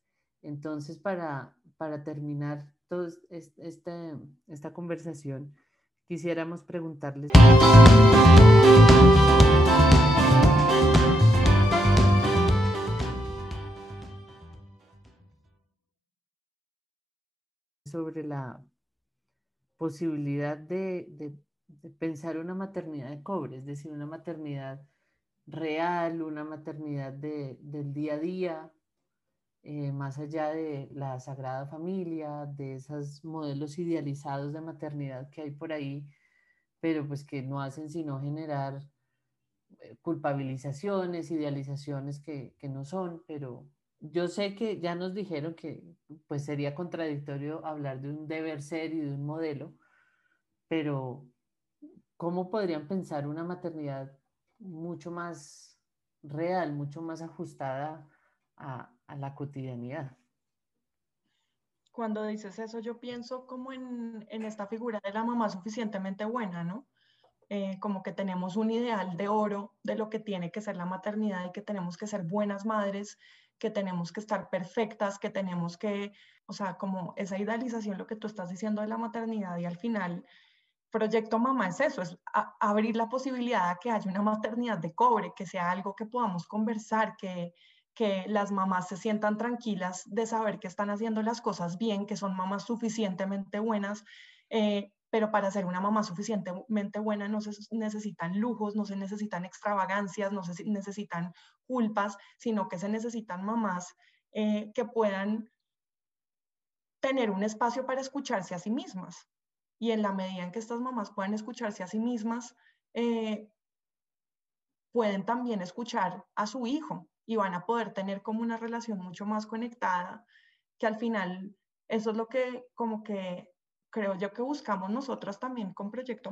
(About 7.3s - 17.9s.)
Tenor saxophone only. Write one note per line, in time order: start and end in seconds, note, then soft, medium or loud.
7.63 8.15 E4 loud
8.13 8.40 G4 loud
8.39 8.66 A4 loud
8.65 9.15 G4 loud
9.16 9.70 G4 loud
9.68 10.21 E4 loud
10.19 10.46 D4 medium
10.45 10.72 F4 loud
10.71 11.21 G4 loud
11.72 12.25 F4 loud
12.23 12.51 G4 loud
12.50 12.76 A4 loud
12.75 12.89 G4 loud
12.87 13.02 A4 loud
13.01 13.51 G4 loud
13.52 15.01 G4 loud